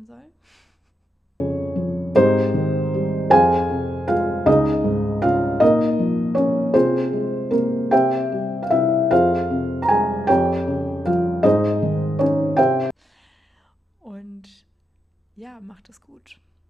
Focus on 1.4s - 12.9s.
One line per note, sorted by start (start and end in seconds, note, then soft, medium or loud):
1.40 2.11 F2 medium
1.40 2.13 C#3 medium
1.40 2.11 C#4 medium
1.40 2.11 F4 medium
1.40 2.11 G#4 medium
1.40 2.11 C#5 medium
1.76 2.14 F3 soft
2.15 3.28 G#2 medium
2.15 3.28 C4 medium
2.15 3.28 D#4 medium
2.15 3.27 G4 medium
2.15 3.28 C5 loud
2.54 3.29 D#3 soft
2.94 3.31 G3 soft
3.30 4.44 F2 medium
3.30 4.05 G#4 medium
3.30 4.04 C5 medium
3.30 4.04 F5 medium
3.30 4.11 G#5 loud
3.70 4.45 C3 soft
4.08 4.46 G#3 medium
4.08 4.45 F4 medium
4.08 4.48 F5 medium
4.46 5.57 C#2 medium
4.46 5.19 D#4 medium
4.46 5.19 G#4 medium
4.46 5.25 D#5 medium
4.84 5.58 G#2 medium
5.22 5.60 C#3 soft
5.22 5.59 F4 medium
5.22 5.62 F5 medium
5.60 6.72 A#2 medium
5.60 6.33 D#4 medium
5.60 6.33 A#4 medium
5.60 6.32 D#5 medium
5.99 6.73 F3 soft
6.35 6.74 A#3 soft
6.35 6.72 C#4 medium
6.35 6.75 C#5 medium
6.74 7.50 C3 medium
6.74 7.48 C4 medium
6.74 7.49 F4 medium
6.74 7.48 G#4 medium
6.74 7.54 C5 medium
7.13 7.89 G#3 soft
7.51 7.90 C3 soft
7.51 7.89 A#3 medium
7.51 7.92 A#4 medium
7.91 8.70 C3 medium
7.91 8.61 G4 medium
7.91 8.61 C5 medium
7.91 8.61 E5 medium
7.91 8.66 G5 medium
8.32 9.09 G3 soft
8.63 8.71 F5 medium
8.70 9.10 C3 soft
8.70 9.09 E4 soft
8.70 9.12 E5 medium
9.11 10.25 F2 medium
9.11 9.80 F4 medium
9.11 9.80 G#4 medium
9.11 9.80 C5 medium
9.11 9.85 F5 medium
9.50 10.26 C3 soft
9.82 9.90 A#5 medium
9.88 10.28 G#3 soft
9.88 10.26 G#4 medium
9.88 10.25 G#5 medium
10.27 11.41 F2 medium
10.27 11.02 G4 medium
10.27 11.02 C#5 medium
10.27 11.07 G5 medium
10.68 11.42 C#3 soft
11.06 11.43 F3 soft
11.06 11.42 F4 medium
11.06 11.45 F5 medium
11.43 12.54 G#2 medium
11.43 12.17 D#4 medium
11.43 12.16 G#4 medium
11.43 12.17 C5 medium
11.43 12.22 D#5 medium
11.82 12.56 D#3 soft
12.19 12.55 C#4 medium
12.19 12.57 D#4 medium
12.19 12.58 C#5 medium
12.57 12.91 C3 medium
12.57 12.91 G4 medium
12.57 12.91 C5 medium
12.57 12.91 E5 medium
12.57 12.91 G5 medium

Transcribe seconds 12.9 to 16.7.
Und ja, macht es gut.